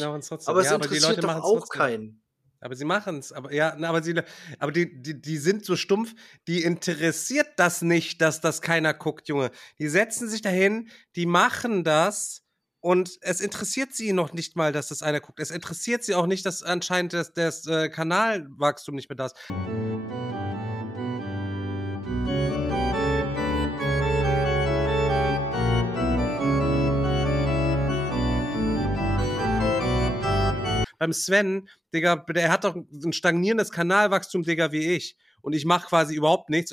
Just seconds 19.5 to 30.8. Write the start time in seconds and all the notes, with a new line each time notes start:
Already playing: F#2
19.66 A2
20.10 B2
20.32 G2
20.53 A2
20.97 B2
21.19 G2
22.05 B1 B2
22.27 C#2 C#3 F#4
22.49 D2 D3
22.71 B1 B2 G4
22.93 C#2 C#3 A4
23.36 D2 D3 B4
23.79 C#2 C#3 C#5
24.02 A4
24.24 G4
24.45 F#4
24.66 E4
24.87 A4
25.09 G4
25.53 A#1 A#2 F#4
25.96 B1 B2 E4
26.18 D4
26.40 C#2 C#3 C#4
26.60 E4
27.04 F#4
27.25 D4
27.46 E4
27.89 F#4
28.11 B1 B2 D4
28.54 A1 A2
28.76 G1 G2
28.96 G1 G2 E4
29.18 F#4 B4
29.39 A1 A2 G4
29.60 E4 C5
29.80 B1 B2 F#4 D5
30.22 G1 G2 G4 E5
30.65 A1 A2 F#4 F#5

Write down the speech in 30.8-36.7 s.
Beim Sven, Digga, der hat doch ein stagnierendes Kanalwachstum, Digga, wie ich. Und ich mache quasi überhaupt nichts.